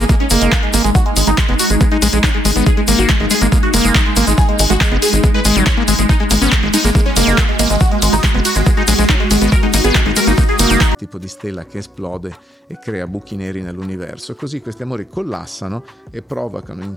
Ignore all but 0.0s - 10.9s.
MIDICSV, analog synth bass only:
0, 0, Header, 1, 2, 480
1, 0, Start_track
1, 0, Key_signature, 5, "minor"
1, 0, Tempo, 428571
1, 1064, Time_signature, 4, 2, 24, 8
1, 12262, End_track
2, 0, Start_track
2, 0, Title_t, "Analog synth bass"
2, 0, Program_c, 0, 38
2, 345, Note_on_c, 0, 30, 100
2, 420, Note_off_c, 0, 30, 0
2, 465, Note_on_c, 0, 30, 83
2, 540, Note_off_c, 0, 30, 0
2, 825, Note_on_c, 0, 32, 97
2, 900, Note_off_c, 0, 32, 0
2, 945, Note_on_c, 0, 32, 86
2, 1020, Note_off_c, 0, 32, 0
2, 1305, Note_on_c, 0, 32, 95
2, 1380, Note_off_c, 0, 32, 0
2, 1425, Note_on_c, 0, 32, 80
2, 1500, Note_off_c, 0, 32, 0
2, 1665, Note_on_c, 0, 30, 78
2, 1740, Note_off_c, 0, 30, 0
2, 1905, Note_on_c, 0, 32, 86
2, 1980, Note_off_c, 0, 32, 0
2, 2265, Note_on_c, 0, 34, 104
2, 2340, Note_off_c, 0, 34, 0
2, 2385, Note_on_c, 0, 34, 85
2, 2460, Note_off_c, 0, 34, 0
2, 2744, Note_on_c, 0, 32, 103
2, 2820, Note_off_c, 0, 32, 0
2, 2864, Note_on_c, 0, 32, 87
2, 2940, Note_off_c, 0, 32, 0
2, 3224, Note_on_c, 0, 32, 92
2, 3300, Note_off_c, 0, 32, 0
2, 3344, Note_on_c, 0, 32, 80
2, 3420, Note_off_c, 0, 32, 0
2, 3585, Note_on_c, 0, 32, 78
2, 3660, Note_off_c, 0, 32, 0
2, 3824, Note_on_c, 0, 32, 83
2, 3900, Note_off_c, 0, 32, 0
2, 4185, Note_on_c, 0, 30, 103
2, 4260, Note_off_c, 0, 30, 0
2, 4305, Note_on_c, 0, 30, 83
2, 4380, Note_off_c, 0, 30, 0
2, 4664, Note_on_c, 0, 32, 92
2, 4740, Note_off_c, 0, 32, 0
2, 4785, Note_on_c, 0, 32, 88
2, 4860, Note_off_c, 0, 32, 0
2, 5145, Note_on_c, 0, 32, 93
2, 5220, Note_off_c, 0, 32, 0
2, 5265, Note_on_c, 0, 32, 85
2, 5340, Note_off_c, 0, 32, 0
2, 5505, Note_on_c, 0, 30, 81
2, 5580, Note_off_c, 0, 30, 0
2, 5745, Note_on_c, 0, 32, 85
2, 5820, Note_off_c, 0, 32, 0
2, 6105, Note_on_c, 0, 32, 100
2, 6180, Note_off_c, 0, 32, 0
2, 6225, Note_on_c, 0, 32, 83
2, 6300, Note_off_c, 0, 32, 0
2, 6584, Note_on_c, 0, 32, 92
2, 6660, Note_off_c, 0, 32, 0
2, 6704, Note_on_c, 0, 32, 83
2, 6780, Note_off_c, 0, 32, 0
2, 7065, Note_on_c, 0, 32, 97
2, 7140, Note_off_c, 0, 32, 0
2, 7184, Note_on_c, 0, 32, 82
2, 7260, Note_off_c, 0, 32, 0
2, 7424, Note_on_c, 0, 32, 80
2, 7500, Note_off_c, 0, 32, 0
2, 7665, Note_on_c, 0, 32, 81
2, 7740, Note_off_c, 0, 32, 0
2, 8025, Note_on_c, 0, 30, 104
2, 8100, Note_off_c, 0, 30, 0
2, 8144, Note_on_c, 0, 30, 83
2, 8220, Note_off_c, 0, 30, 0
2, 8505, Note_on_c, 0, 32, 100
2, 8580, Note_off_c, 0, 32, 0
2, 8624, Note_on_c, 0, 32, 89
2, 8700, Note_off_c, 0, 32, 0
2, 8985, Note_on_c, 0, 32, 92
2, 9060, Note_off_c, 0, 32, 0
2, 9105, Note_on_c, 0, 32, 88
2, 9180, Note_off_c, 0, 32, 0
2, 9345, Note_on_c, 0, 30, 81
2, 9420, Note_off_c, 0, 30, 0
2, 9585, Note_on_c, 0, 32, 85
2, 9660, Note_off_c, 0, 32, 0
2, 9944, Note_on_c, 0, 34, 98
2, 10020, Note_off_c, 0, 34, 0
2, 10065, Note_on_c, 0, 34, 83
2, 10140, Note_off_c, 0, 34, 0
2, 10424, Note_on_c, 0, 32, 96
2, 10500, Note_off_c, 0, 32, 0
2, 10544, Note_on_c, 0, 32, 90
2, 10620, Note_off_c, 0, 32, 0
2, 10905, Note_on_c, 0, 32, 95
2, 10980, Note_off_c, 0, 32, 0
2, 11025, Note_on_c, 0, 32, 86
2, 11100, Note_off_c, 0, 32, 0
2, 11264, Note_on_c, 0, 32, 78
2, 11340, Note_off_c, 0, 32, 0
2, 11504, Note_on_c, 0, 32, 79
2, 11580, Note_off_c, 0, 32, 0
2, 11864, Note_on_c, 0, 30, 99
2, 11940, Note_off_c, 0, 30, 0
2, 11984, Note_on_c, 0, 30, 80
2, 12060, Note_off_c, 0, 30, 0
2, 12262, End_track
0, 0, End_of_file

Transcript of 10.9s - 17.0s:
tipo di stella che esplode e crea buchi neri nell'universo. Così questi amori collassano e provocano in